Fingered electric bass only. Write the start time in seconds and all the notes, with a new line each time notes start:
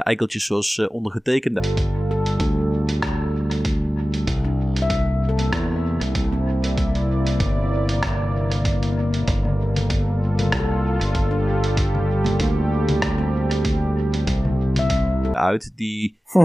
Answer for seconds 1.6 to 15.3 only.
Already playing: G1
2.40 D2
4.27 C2
5.53 E2
6.01 C2
7.40 G1
9.28 G1
10.53 C2
11.01 G1
12.40 D2
14.27 C2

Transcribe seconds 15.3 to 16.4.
uit, die